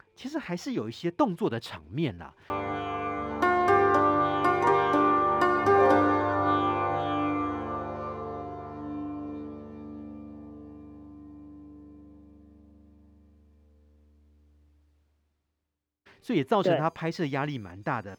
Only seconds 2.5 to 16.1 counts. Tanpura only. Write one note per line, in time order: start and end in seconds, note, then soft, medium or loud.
2.50 3.16 D2 medium
2.50 3.66 G2 medium
2.50 2.66 D3 medium
2.66 4.15 D3 medium
3.16 5.14 D2 medium
3.66 5.62 G2 medium
4.15 4.65 D3 medium
4.65 6.40 D3 medium
5.14 7.38 D2 medium
5.62 5.92 G2 medium
5.92 13.07 G2 medium
6.40 6.89 D3 medium
6.89 14.04 D3 medium
7.39 14.54 D2 medium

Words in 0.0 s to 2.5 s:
其实还是有一些动作的场面啦，